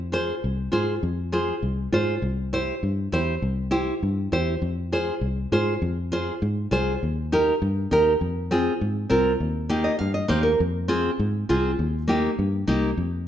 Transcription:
Already playing: F2
0.12 F4 G#4 C5
0.44 C2
0.72 G#2 F4 G#4 C5
1.03 F2
1.32 F4 G#4 C5
1.63 C2
1.92 G#2 F4 G#4 C5
2.22 C2
2.53 E4 G4 C5
2.83 G2
3.12 E2 E4 G4 C5
3.42 C2
3.71 E4 G4 C5
4.03 G2
4.32 E2 E4 G4 C5
4.62 F2
4.92 F4 G#4 C5
5.21 C2
5.52 G#2 F4 G#4 C5
5.82 F2
6.12 F4 G#4 C5
6.42 G#2
6.71 C2 F4 G#4 C5
7.03 D#2
7.32 D#4 G4 A#4
7.62 G2
7.91 D#2 D#4 G4 A#4
8.21 F2
8.51 C4 F4 G#4
8.81 G#2
9.10 C2 C4 F4 A#4
9.40 D#2
9.69 A#3 D#4 G4
9.84 D#5
9.99 G2 F5
10.14 D#5
10.28 D#2 A#3 D#4 G4 C5
10.43 A#4
10.60 F2
10.88 C4 F4 G#4
11.19 G#2
11.49 C2 C4 F4 G#4
11.79 D#2
12.08 A#3 D#4 G4
12.39 G2
12.67 C2 A#3 D#4 G4
12.97 F2

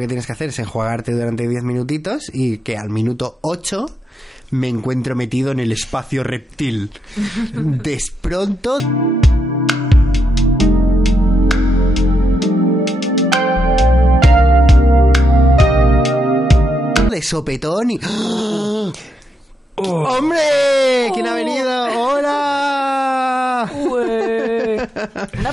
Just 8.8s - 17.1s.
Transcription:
Already playing: C3 A#3 D4 E4
9.23 kick, closed hi-hat
9.69 finger snap, closed hi-hat
9.92 G1, kick
10.14 E1, closed hi-hat
10.37 closed hi-hat
10.59 F1 F3 G3 A3 C4 D#4 A4, closed hi-hat
11.06 closed hi-hat
11.51 finger snap, closed hi-hat
11.96 F1, closed hi-hat
12.41 G3 A3 D#4 D5, closed hi-hat
12.87 closed hi-hat
13.02 closed hi-hat
13.18 closed hi-hat
13.32 C5 G5, finger snap, closed hi-hat
13.56 D#1
13.78 B1, closed hi-hat
14.22 C2 C3 D#3 A#3 C4 D4 G4 A#4 F5, kick, closed hi-hat
14.69 kick, closed hi-hat
15.15 finger snap, closed hi-hat
15.58 A#1 G4 D#5, kick, closed hi-hat
16.05 closed hi-hat
16.50 D3 D#3 A#3, kick, closed hi-hat
16.96 F#1 E3 F#3 G#3 A#3 E4 A#4, finger snap, closed hi-hat

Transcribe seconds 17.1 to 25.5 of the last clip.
de sopetón y... ¡Ah! ¡Hombre! ¿Quién ha venido? ¡Hola! Una